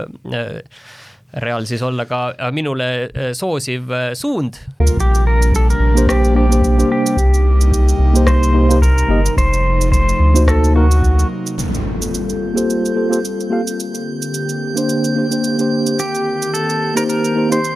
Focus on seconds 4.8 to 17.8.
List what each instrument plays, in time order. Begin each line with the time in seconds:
Already playing: analog synth pad C3 G3 A#3 F4, pedal steel guitar A#4
4.87 shaker
4.97 analog synth bass A#1, analog synth pad C3 G3 D4, pedal steel guitar G4, kick, shaker
5.15 shaker
5.27 pedal steel guitar A#4
5.42 shaker
5.52 pedal steel guitar A4, kick, shaker
5.70 pedal steel guitar A#4, shaker
5.80 analog synth bass A#1
5.95 tine electric piano A#3 D4 G4 C5, shaker
6.07 pedal steel guitar G4, kick, cross-stick, shaker
6.24 shaker
6.34 tine electric piano A#3 D4 G4 C5, pedal steel guitar G4
6.50 tine electric piano A#3 D4 G4 C5, shaker
6.62 kick, shaker
6.77 tine electric piano A#3 D4 G4 C5, shaker
6.92 pedal steel guitar G4
7.06 shaker
7.17 analog synth bass C2, analog synth pad A#3 D#4, kick, shaker
7.34 shaker
7.61 shaker
7.72 kick, shaker
7.89 shaker
7.99 analog synth bass C2
8.14 tine electric piano A#3 D#4 G4 C5, shaker
8.27 pedal steel guitar C5, kick, cross-stick, shaker
8.43 shaker
8.53 tine electric piano A#3 D#4 G4 C5
8.69 tine electric piano A#3 D#4 G4 C5, shaker
8.82 pedal steel guitar A#4, kick, shaker
8.98 shaker
9.08 analog synth bass G1, tine electric piano A#3 D#4 G4 D#5
9.26 shaker
9.37 analog synth bass F1, analog synth pad F3 A3 D#4, pedal steel guitar C5, kick, shaker
9.53 shaker
9.81 shaker
9.92 pedal steel guitar C5, kick, shaker
10.09 shaker
10.20 analog synth bass D2
10.34 tine electric piano A#3 D#4 F#4 C5, shaker
10.47 analog synth pad F#3 A#3 D#4, pedal steel guitar A4, kick, cross-stick, shaker
10.64 shaker
10.74 tine electric piano A#3 D#4 F#4 A#4, pedal steel guitar F#4
10.91 shaker
11.02 kick, shaker
11.19 shaker
11.47 shaker
11.58 analog synth pad G3 A#3 C4 F4 A4, synth texture G6, impact, shaker
11.75 shaker
12.02 shaker
12.14 shaker
12.30 shaker
12.54 tine electric piano A#3 F4 G4 A4 C5, shaker
12.70 shaker
12.85 shaker
12.94 tine electric piano A#3 F4 G4 A4 C5
13.09 tine electric piano A#3 F4 G4 A4 C5, shaker
13.25 shaker
13.40 shaker
13.50 tine electric piano A#3 F4 G4 A4 F5
13.67 shaker
13.79 analog synth pad D3 G4, shaker
13.95 shaker
14.22 shaker
14.34 shaker
14.49 shaker
14.75 tine electric piano A#3 D4 G4 C5, shaker
14.89 shaker
15.04 shaker
15.16 tine electric piano A#3 D4 G4 C5
15.31 tine electric piano A#3 D4 G4 C5, shaker
15.44 shaker
15.58 tine electric piano A#3 D4 G4 C5, shaker
15.87 shaker
15.98 analog synth pad D#3 C4, pedal steel guitar G4, shaker
16.15 shaker
16.42 shaker
16.54 pedal steel guitar A4, shaker
16.70 shaker
16.95 tine electric piano A#3 D#4 G4 C5, pedal steel guitar A#4, shaker
17.09 pedal steel guitar A#4, shaker
17.24 shaker
17.35 tine electric piano A#3 D#4 G4 C5
17.50 tine electric piano A#3 D#4 G4 C5, pedal steel guitar C5, shaker
17.64 shaker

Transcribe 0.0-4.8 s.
äh, real siis olla ka minule äh, soosiv äh, suund,